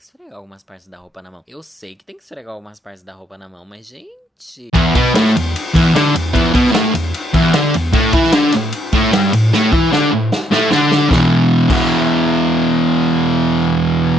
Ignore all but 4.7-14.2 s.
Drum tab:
CC |----------------|----------------|----------------|----------------|
RD |x-x-x-x-x-x-x-x-|x-x-x-x-x-x-x-x-|x-x-x-x-x-x-x-x-|----------------|
SD |----o-------o---|---oo-------o---|---oo-o-----o---|o---o---o-o-o-o-|
BD |o-o-------o-----|o-o-------o-----|o-o-------o-----|--o-------------|

CC |------x---------|----------------|
RD |----------------|----------------|
SD |o---------------|----------------|
BD |o-----o---------|----------------|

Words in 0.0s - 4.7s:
que esfregar algumas partes da roupa na mão. Eu sei que tem que esfregar algumas partes da roupa na mão, mas, gente